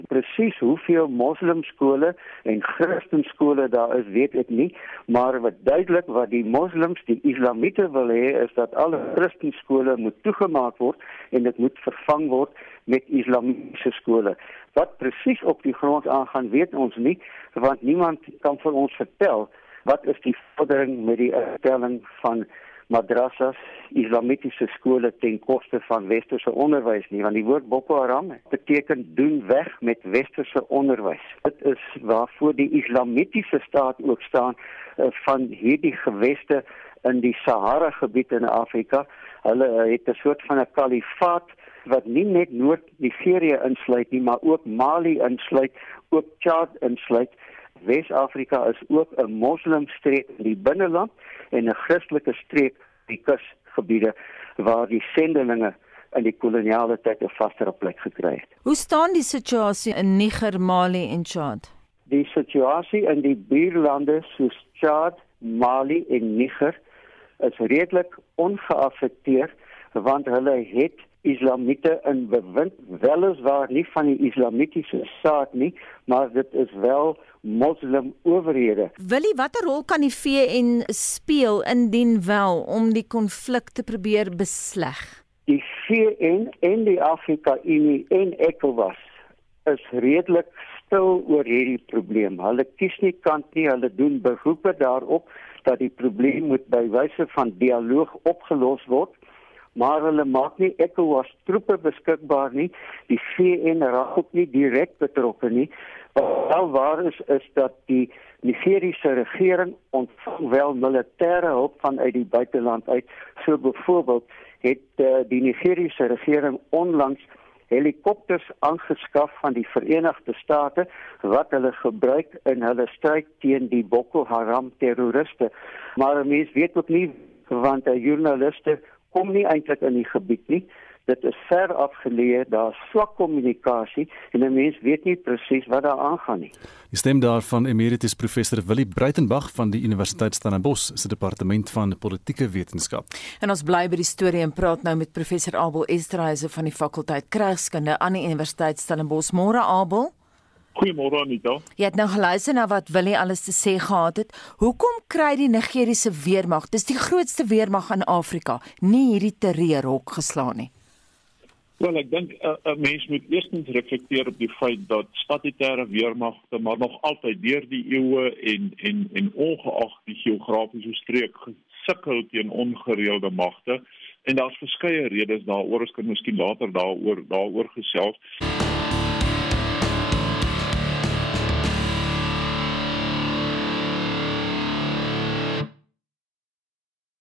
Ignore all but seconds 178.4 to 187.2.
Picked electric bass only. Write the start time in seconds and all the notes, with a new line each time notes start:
178.60 D1
178.91 D1
179.21 D1
179.51 D1
179.81 D1
180.12 A1
180.42 D1
180.73 D1
181.03 D1
181.34 D1
181.65 D1